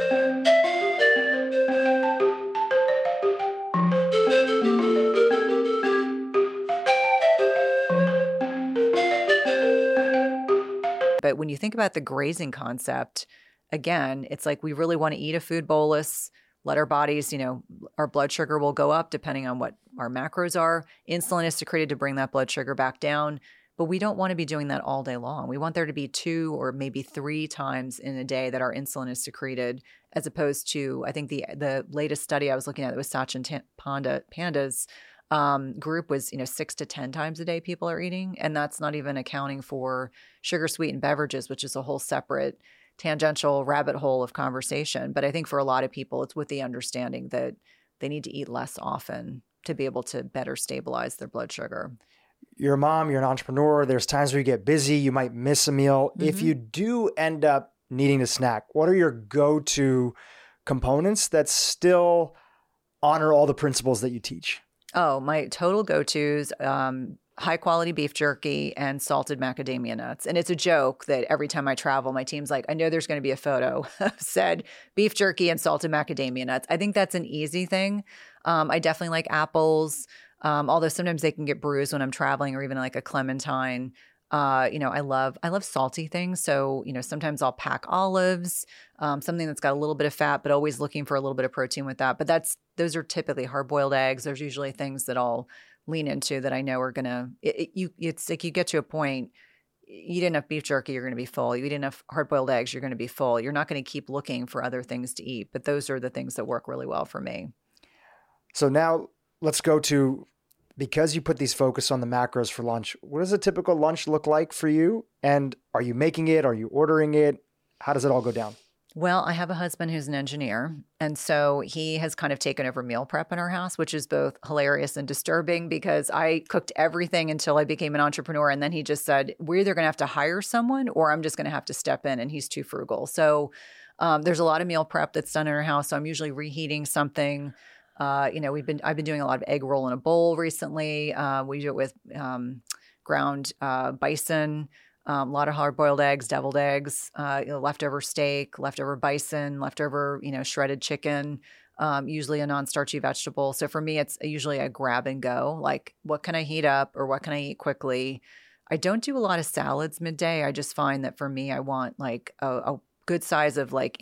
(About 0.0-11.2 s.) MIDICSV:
0, 0, Header, 1, 3, 480
1, 0, Start_track
1, 0, Key_signature, -1, "major"
1, 0, Tempo, 346021
1, 2326, Time_signature, 12, 3, 24, 8
1, 15524, End_track
2, 0, Start_track
2, 0, Title_t, "Pan flute"
2, 0, Program_c, 0, 75
2, 0, Note_on_c, 0, 72, 82
2, 365, Note_off_c, 0, 72, 0
2, 629, Note_on_c, 0, 76, 92
2, 881, Note_on_c, 0, 77, 99
2, 902, Note_off_c, 0, 76, 0
2, 1377, Note_on_c, 0, 74, 92
2, 1398, Note_off_c, 0, 77, 0
2, 1852, Note_off_c, 0, 74, 0
2, 2112, Note_on_c, 0, 72, 75
2, 2323, Note_off_c, 0, 72, 0
2, 2373, Note_on_c, 0, 72, 81
2, 3022, Note_off_c, 0, 72, 0
2, 5721, Note_on_c, 0, 69, 87
2, 5955, Note_on_c, 0, 72, 96
2, 5976, Note_off_c, 0, 69, 0
2, 6182, Note_off_c, 0, 72, 0
2, 6201, Note_on_c, 0, 69, 83
2, 6410, Note_off_c, 0, 69, 0
2, 6431, Note_on_c, 0, 67, 87
2, 6666, Note_on_c, 0, 69, 91
2, 6687, Note_off_c, 0, 67, 0
2, 7132, Note_off_c, 0, 69, 0
2, 7140, Note_on_c, 0, 70, 84
2, 7359, Note_off_c, 0, 70, 0
2, 7372, Note_on_c, 0, 69, 89
2, 7616, Note_on_c, 0, 67, 75
2, 7637, Note_off_c, 0, 69, 0
2, 7820, Note_off_c, 0, 67, 0
2, 7828, Note_on_c, 0, 69, 72
2, 8095, Note_on_c, 0, 67, 75
2, 8116, Note_off_c, 0, 69, 0
2, 8332, Note_off_c, 0, 67, 0
2, 9533, Note_on_c, 0, 79, 101
2, 10001, Note_on_c, 0, 76, 88
2, 10022, Note_off_c, 0, 79, 0
2, 10236, Note_on_c, 0, 72, 83
2, 10257, Note_off_c, 0, 76, 0
2, 11441, Note_off_c, 0, 72, 0
2, 12431, Note_on_c, 0, 77, 97
2, 12864, Note_off_c, 0, 77, 0
2, 12880, Note_on_c, 0, 74, 88
2, 13105, Note_off_c, 0, 74, 0
2, 13122, Note_on_c, 0, 72, 90
2, 14265, Note_off_c, 0, 72, 0
2, 15524, End_track
3, 0, Start_track
3, 0, Title_t, "Balafon"
3, 0, Program_c, 1, 12
3, 0, Note_on_c, 1, 72, 63
3, 0, Note_on_c, 1, 74, 60
3, 151, Note_on_c, 1, 60, 80
3, 403, Note_off_c, 1, 72, 0
3, 628, Note_off_c, 1, 74, 0
3, 637, Note_off_c, 1, 60, 0
3, 645, Note_on_c, 1, 74, 64
3, 887, Note_on_c, 1, 65, 81
3, 1125, Note_on_c, 1, 67, 66
3, 1365, Note_off_c, 1, 74, 0
3, 1366, Note_off_c, 1, 65, 0
3, 1374, Note_on_c, 1, 70, 63
3, 1608, Note_on_c, 1, 60, 75
3, 1846, Note_off_c, 1, 67, 0
3, 1848, Note_on_c, 1, 72, 59
3, 2087, Note_off_c, 1, 60, 0
3, 2090, Note_off_c, 1, 70, 0
3, 2332, Note_on_c, 1, 60, 82
3, 2568, Note_off_c, 1, 72, 0
3, 2574, Note_on_c, 1, 79, 66
3, 2810, Note_off_c, 1, 60, 0
3, 2816, Note_on_c, 1, 81, 59
3, 3052, Note_on_c, 1, 67, 80
3, 3291, Note_off_c, 1, 79, 0
3, 3520, Note_off_c, 1, 81, 0
3, 3530, Note_off_c, 1, 67, 0
3, 3536, Note_on_c, 1, 81, 61
3, 3758, Note_on_c, 1, 72, 80
3, 4000, Note_on_c, 1, 74, 64
3, 4234, Note_on_c, 1, 77, 60
3, 4243, Note_off_c, 1, 72, 0
3, 4253, Note_off_c, 1, 81, 0
3, 4474, Note_on_c, 1, 67, 72
3, 4709, Note_on_c, 1, 79, 56
3, 4725, Note_off_c, 1, 74, 0
3, 4962, Note_off_c, 1, 67, 0
3, 4962, Note_off_c, 1, 77, 0
3, 5186, Note_on_c, 1, 53, 87
3, 5433, Note_on_c, 1, 72, 69
3, 5440, Note_off_c, 1, 79, 0
3, 5678, Note_off_c, 1, 53, 0
3, 5919, Note_on_c, 1, 60, 78
3, 6162, Note_off_c, 1, 72, 0
3, 6401, Note_on_c, 1, 58, 68
3, 6405, Note_off_c, 1, 60, 0
3, 6643, Note_on_c, 1, 65, 87
3, 6877, Note_on_c, 1, 74, 61
3, 7126, Note_off_c, 1, 58, 0
3, 7126, Note_off_c, 1, 65, 0
3, 7128, Note_on_c, 1, 67, 64
3, 7361, Note_on_c, 1, 60, 85
3, 7603, Note_off_c, 1, 74, 0
3, 7610, Note_on_c, 1, 70, 58
3, 7845, Note_off_c, 1, 60, 0
3, 7849, Note_off_c, 1, 67, 0
3, 8089, Note_on_c, 1, 60, 83
3, 8330, Note_off_c, 1, 70, 0
3, 8569, Note_off_c, 1, 60, 0
3, 8799, Note_on_c, 1, 67, 83
3, 9278, Note_on_c, 1, 77, 70
3, 9284, Note_off_c, 1, 67, 0
3, 9519, Note_on_c, 1, 72, 83
3, 9761, Note_on_c, 1, 81, 65
3, 10003, Note_off_c, 1, 72, 0
3, 10003, Note_off_c, 1, 77, 0
3, 10011, Note_on_c, 1, 74, 65
3, 10249, Note_on_c, 1, 67, 82
3, 10484, Note_off_c, 1, 81, 0
3, 10484, Note_on_c, 1, 77, 64
3, 10728, Note_off_c, 1, 67, 0
3, 10729, Note_off_c, 1, 74, 0
3, 10954, Note_on_c, 1, 53, 86
3, 11197, Note_on_c, 1, 72, 75
3, 11205, Note_off_c, 1, 77, 0
3, 11440, Note_off_c, 1, 53, 0
3, 11663, Note_on_c, 1, 60, 82
3, 11921, Note_off_c, 1, 72, 0
3, 12147, Note_on_c, 1, 70, 62
3, 12154, Note_off_c, 1, 60, 0
3, 12393, Note_on_c, 1, 65, 84
3, 12641, Note_on_c, 1, 74, 65
3, 12867, Note_on_c, 1, 67, 61
3, 12875, Note_off_c, 1, 70, 0
3, 12878, Note_off_c, 1, 65, 0
3, 13112, Note_on_c, 1, 60, 80
3, 13347, Note_on_c, 1, 70, 63
3, 13361, Note_off_c, 1, 74, 0
3, 13594, Note_off_c, 1, 67, 0
3, 13597, Note_off_c, 1, 60, 0
3, 13824, Note_on_c, 1, 60, 84
3, 14061, Note_on_c, 1, 79, 67
3, 14074, Note_off_c, 1, 70, 0
3, 14312, Note_off_c, 1, 60, 0
3, 14545, Note_on_c, 1, 67, 82
3, 14790, Note_off_c, 1, 79, 0
3, 15031, Note_on_c, 1, 77, 66
3, 15032, Note_off_c, 1, 67, 0
3, 15272, Note_on_c, 1, 72, 79
3, 15524, Note_off_c, 1, 72, 0
3, 15524, Note_off_c, 1, 77, 0
3, 15524, End_track
0, 0, End_of_file